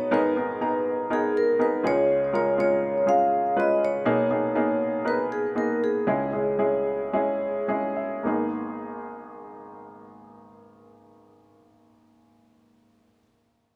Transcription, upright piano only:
Already playing: B1 B2 B3 D#4 F#4 B4
0.11 G#1 G#2 B3 D#4 G#4 A#4
0.36 B3 D#4 G#4 A#4
0.61 B3 D#4 G#4 A#5
1.10 B3 D#4 G#4 A#4
1.59 B3 D#4 G#4 A#4
1.83 C#2 C#3 G#3 C#4 F4 G#4
2.33 G#3 C#4 F4 A#4
2.58 G#3 C#4 F4 G#4
3.06 G#3 C#4 F4 G#4
3.56 G#3 C#4 F4 B4
4.05 B1 B2 A#3 B3 D#4 G#4
4.30 A#3 B3 D#4 G#4
4.55 A#3 B3 D#4 G#4
5.05 B3 D#4 A#4 B4
5.55 A#3 B3 D#4 G#4
6.07 C#2 C#3 G#3 C#4 E4 G#4
6.33 G#3 C#4 E4 G#4
6.59 G#3 C#4 E4 G#4
7.13 G#3 C#4 E4 G#4
7.68 G#3 C#4 E4 G#4 G#5
7.97 E5
8.23 G#1 A#3 B3 D#4 G#4

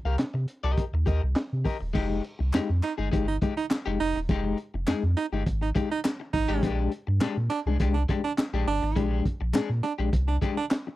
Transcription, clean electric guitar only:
0.05 G4 A#4 F5
0.19 muted clean electric guitar stroke
0.34 muted clean electric guitar stroke
0.64 G4 A#4 D#5
0.94 muted clean electric guitar stroke
1.06 G4 A#4 D#5
1.22 muted clean electric guitar stroke
1.35 muted clean electric guitar stroke
1.65 G4 A#4 D#5
1.81 muted clean electric guitar stroke
1.93 G#3 D#4 G4
2.39 muted clean electric guitar stroke
2.54 G#3 D#4 G4
2.83 muted clean electric guitar stroke
2.98 G#3 D#4 G#4
3.12 G#3 D#4 G4
3.42 G#3 D#4 G4
3.70 muted clean electric guitar stroke
3.86 G#3 D#4 G4
4.00 muted clean electric guitar stroke
4.16 muted clean electric guitar stroke
4.29 G#3 D#4 G4
4.74 muted clean electric guitar stroke
4.87 G#3 D#4 G#4
5.17 muted clean electric guitar stroke
5.33 G#3 D#4 G4
5.46 muted clean electric guitar stroke
5.62 muted clean electric guitar stroke
5.75 G#3 D#4 G4
6.04 muted clean electric guitar stroke
6.20 muted clean electric guitar stroke
6.49 G#3 D#4 G4
6.63 G#3 D4 G4
7.07 muted clean electric guitar stroke
7.21 G#3 D4 G4
7.51 muted clean electric guitar stroke
7.67 G#3 D4 G#4
7.80 G#3 D4 G4
7.95 muted clean electric guitar stroke
8.09 G#3 D4 G4
8.25 muted clean electric guitar stroke
8.38 muted clean electric guitar stroke
8.54 G#3 D4 G4
8.68 muted clean electric guitar stroke
8.83 muted clean electric guitar stroke
8.96 G#3 D4 G4
9.41 muted clean electric guitar stroke
9.53 G#3 D4 G#4
9.84 muted clean electric guitar stroke
9.98 G#3 D4 G4
10.13 muted clean electric guitar stroke
10.28 muted clean electric guitar stroke
10.42 G#3 D4 G4
10.57 muted clean electric guitar stroke
10.71 muted clean electric guitar stroke
10.87 muted clean electric guitar stroke

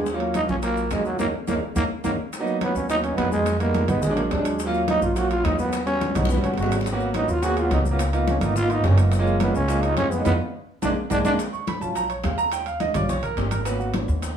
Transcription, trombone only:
0.36 D#4
0.49 C#4
0.63 A#3
0.92 G#3
1.06 F#3
1.20 A#3
1.48 A#3
1.77 A#3
2.05 A#3
2.63 B3
2.76 C#4
2.90 D#4
3.04 C#4
3.17 B3
3.31 G#3
3.60 A#3
3.88 B3
4.02 G#3
4.16 A#3
4.31 D4
4.89 D#4
5.03 F4
5.17 F#4
5.30 F4
5.44 D#4
5.59 B3
5.86 C#4
6.16 D#4
6.29 B3
6.44 C#4
6.59 F#4
7.16 D#4
7.30 F4
7.44 F#4
7.59 F4
7.73 D#4
8.29 C#4
8.43 D#4
8.57 F4
8.71 D#4
8.85 C#4
9.42 B3
9.56 C#4
9.83 D#4
9.98 C#4
10.12 B3
10.26 B3
10.83 D4
11.12 D4
11.26 D4

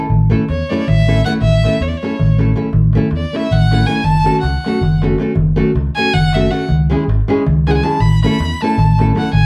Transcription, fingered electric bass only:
0.10 A1
0.49 E2
0.89 A1
1.41 A1
1.81 E2
2.21 A1
2.73 A1
3.12 E2
3.51 A1
4.04 F#1
4.43 C#2
4.81 F#1
5.36 F#1
5.75 C#2
6.15 F#1
6.70 C#2
7.08 G#1
7.48 C#2
8.00 A1
8.40 E2
8.78 A1
9.33 A1

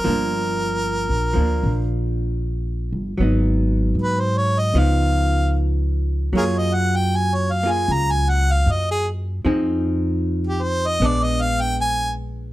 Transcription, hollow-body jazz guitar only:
0.04 F3 A#3 D4
1.33 F3 A#3
1.38 D4
3.18 F#3 B3
3.23 D#4
4.75 F3 B3 D#4
6.33 F#3 A#3
6.37 F4 G#4
7.63 A#3 F4 G#4
9.45 F3 C4 D#4 G#4
11.02 G#3 B3 D4

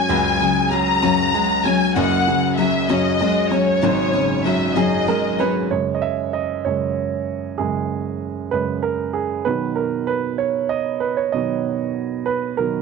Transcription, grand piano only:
Already playing: F#1 F#2 C#3 F#3 G#3 C#4
0.09 C#2
0.40 C#3
0.71 F#3
1.03 C#4
1.34 G#3
1.66 C#4
1.96 F#1 F#2
2.27 C#3
2.59 F#3
2.90 C#4
3.21 G#3
3.52 C#4
3.83 G#1 G#2
4.14 C#3
4.46 F#3
4.77 C#4 G#4
5.08 G#3 A#4
5.40 C#4 B4
5.71 F#2 C#3 G#3 C#5
5.95 D#5
6.02 E5
6.33 D#5
6.65 F#2 C#3 G#3 C#5
7.58 F#2 C#3 G#3 G#4
8.51 F#2 C#3 G#3 B4
8.83 A#4
9.13 G#4
9.45 B2 D#3 F#3 B4
9.76 A#4
10.07 B4
10.38 C#5
10.69 D#5
11.00 B4
11.17 C#5
11.32 B2 D#3 F#3 D#5
12.26 B4
12.57 B2 D#3 F#3 A#4

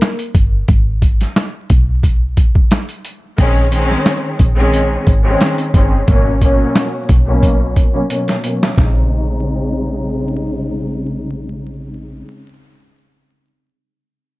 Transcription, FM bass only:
0.35 G1
0.69 G#1
1.70 B1
3.38 A#1
4.40 A#1
5.07 G#1
5.74 G1
6.08 G#1
7.09 B1
8.78 A#1

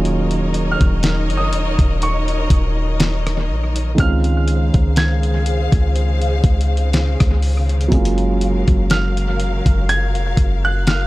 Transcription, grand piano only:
0.71 F6
1.37 D#6
2.03 C#6
4.00 F6
4.98 G#6
8.91 F6
9.89 G#6
10.65 F#6
10.88 F6

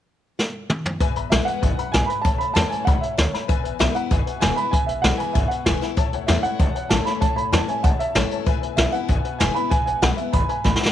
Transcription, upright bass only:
1.00 E1
1.17 A1
1.32 B1
1.47 muted upright bass stroke
1.63 G#1
1.79 muted upright bass stroke
1.94 B1
2.25 A1
2.40 D2
2.56 E2
2.72 muted upright bass stroke
2.87 C#2
3.02 muted upright bass stroke
3.18 D2
3.34 muted upright bass stroke
3.49 E1
3.65 A1
3.81 B1
4.11 G#1
4.27 muted upright bass stroke
4.42 E1
4.58 muted upright bass stroke
4.73 E1
4.89 A1
5.04 B1
5.20 muted upright bass stroke
5.35 G#1
5.51 muted upright bass stroke
5.66 E1
5.97 A1
6.13 D2
6.29 E2
6.44 muted upright bass stroke
6.60 C#2
6.75 muted upright bass stroke
6.91 A1
7.06 muted upright bass stroke
7.22 A1
7.37 D2
7.53 E2
7.69 muted upright bass stroke
7.84 C#2
8.00 muted upright bass stroke
8.15 A1
8.31 muted upright bass stroke
8.47 E1
8.62 A1
8.77 B1
8.94 muted upright bass stroke
9.09 G#1
9.40 E1
9.71 E1
9.87 A1
10.02 B1
10.34 G#1
10.49 muted upright bass stroke
10.65 A1
10.80 muted upright bass stroke

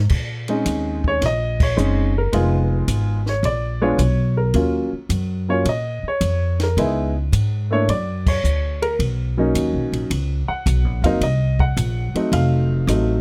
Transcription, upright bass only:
0.11 A#2
0.66 D#2
1.21 A#1
1.78 F#1
2.33 F1
2.88 G#1
3.43 A#1
3.98 B1
4.54 D#2
4.92 muted upright bass stroke
5.09 F#2
5.65 A#2
6.03 muted upright bass stroke
6.21 F2
6.77 C#2
7.32 G#2
7.88 F#2
8.44 D2
8.99 B1
9.55 D#2
9.73 B1
9.92 A#1
10.10 C#2
10.48 muted upright bass stroke
10.66 B1
10.84 A#1
11.02 F#1
11.21 C2
11.77 A#1
12.14 muted upright bass stroke
12.32 F1
12.87 A1

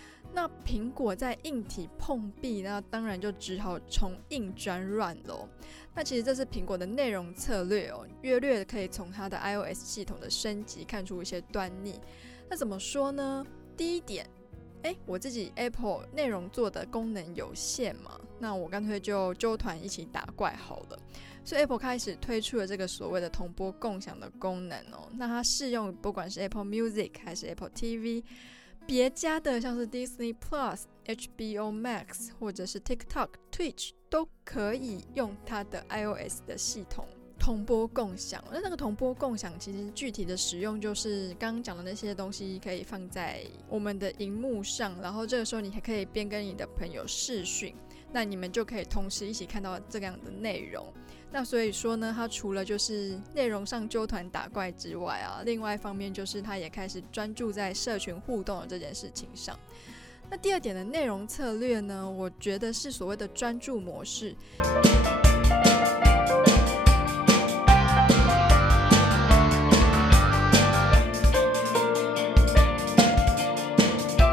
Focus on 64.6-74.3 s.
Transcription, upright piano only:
Already playing: C5
64.75 D5
65.05 E5
65.24 D5
65.51 F5
65.62 F5
65.82 F5
66.02 F5
66.30 C5
66.43 D5
67.68 G5
67.97 G5
68.28 F5
68.50 D5
69.30 E5
70.91 D5
71.34 C5
71.75 A#4
72.55 D5
72.98 F5
74.20 E5

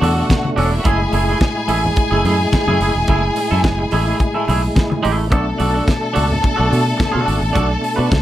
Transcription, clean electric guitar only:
0.01 D4 F#4 A4
0.15 D4 F#4 A4
0.28 muted clean electric guitar stroke
0.43 muted clean electric guitar stroke
0.56 D4 F#4 A4
0.72 muted clean electric guitar stroke
0.84 A3 E4 G#4
1.12 A3 E4 G#4
1.29 A3 E4 G#4
1.41 muted clean electric guitar stroke
1.56 muted clean electric guitar stroke
1.68 A3 E4 G#4
1.96 muted clean electric guitar stroke
2.11 A3 E4 G#4
2.24 A3 E4 G#4
2.40 muted clean electric guitar stroke
2.53 muted clean electric guitar stroke
2.68 A3 E4 G#4
2.81 A3 E4 G#4
2.96 muted clean electric guitar stroke
3.09 A3 E4 G#4
3.26 muted clean electric guitar stroke
3.37 muted clean electric guitar stroke
3.51 A3 E4 A4
3.64 muted clean electric guitar stroke
3.79 muted clean electric guitar stroke
3.92 A3 E4 G#4
4.07 A3 E4 G#4
4.21 muted clean electric guitar stroke
4.34 A3 E4 A4
4.48 A3 E4 G#4
4.63 muted clean electric guitar stroke
4.76 muted clean electric guitar stroke
4.90 muted clean electric guitar stroke
5.03 A3 E4 G#4
5.18 muted clean electric guitar stroke
5.31 D4 F#4 A4
5.58 D4 F#4 A4
5.73 D4 F#4 A4
5.86 muted clean electric guitar stroke
6.01 muted clean electric guitar stroke
6.13 D4 F#4 A4
6.28 muted clean electric guitar stroke
6.42 muted clean electric guitar stroke
6.56 D4 F#4 A4
6.70 D4 F#4 A4
6.84 muted clean electric guitar stroke
6.97 muted clean electric guitar stroke
7.12 D4 F#4 A4
7.24 D4 F#4 A4
7.40 muted clean electric guitar stroke
7.53 D4 F#4 A4
7.68 muted clean electric guitar stroke
7.81 muted clean electric guitar stroke
7.96 D4 F#4 B4
8.10 muted clean electric guitar stroke

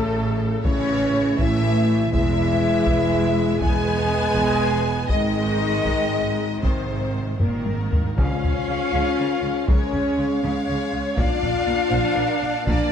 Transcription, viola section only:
Already playing: C#3
0.64 E3
1.39 A3
2.12 G#3
3.61 B3
5.10 G#3
6.62 D#3
7.40 D#3
8.18 C#4
9.68 G#3
10.44 G#3
11.19 D4
12.66 A#3

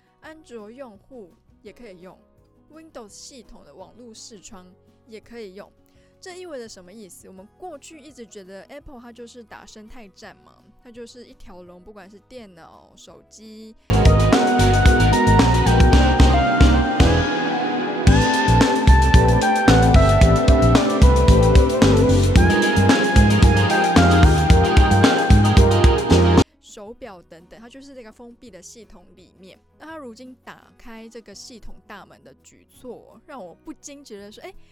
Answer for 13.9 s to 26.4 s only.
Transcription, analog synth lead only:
14.06 D#5
14.33 F#5
14.73 F#5
15.12 A#5
15.66 G5
16.34 F5
16.73 G5
17.00 G#5
17.56 F#5
18.08 A5
18.89 A5
19.42 G5
19.69 F#5
19.96 E5
20.49 E5
20.76 D5
21.03 B4
21.74 C5
21.83 B4
21.92 A4
22.01 B4
22.37 G#5
22.90 G#5
23.17 G#5
23.44 G#5
23.71 G5
23.97 F5
24.24 G5

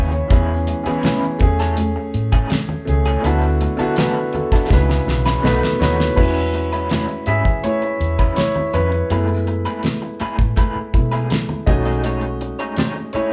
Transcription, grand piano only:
Already playing: C#3 C#4 E4 B4 C#5 D#5 E5 F#5
0.12 C#5
0.28 E3 B3 C#4
0.32 G#4
0.83 E3 B3 C#4 G#4
1.39 A3 C#4 G#4
2.85 A3 C#4 G#4
3.22 D3 B3 E4 F#4
3.77 D3 B3 E4 F#4
3.97 G#4 B4
4.34 F#4 A4
4.53 D4 F#4
4.69 C#3 G#3 D#4
4.73 B4
4.78 E4
5.42 B2 A3 D#4 B4
5.79 B2 A3 D#4 E4 B4 C#5
6.16 G#3 C#4 E4 F#4 B4
7.27 G#4 E5
7.63 E4 C#5
8.37 E4 C#5
8.74 E4 B4
9.11 G#3 A3 B3 E4
10.94 G#3 A3 B3 E4
11.66 G#3 A3 C#4 D#4 F#4 D#5
13.13 E4 C#5

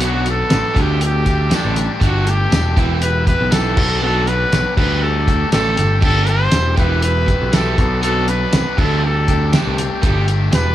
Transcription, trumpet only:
0.05 F#4
0.30 A4
0.81 G4
1.05 G4
1.55 D4
2.05 F#4
2.30 G4
3.02 B4
3.28 B4
3.52 A4
4.02 A4
4.28 B4
4.76 B4
5.03 A4
5.52 A4
6.04 A4
6.29 C5
6.78 B4
7.03 B4
7.54 A4
8.03 A4
8.29 B4
8.79 A4
9.06 A4
9.57 G4
10.06 G4
10.55 B4

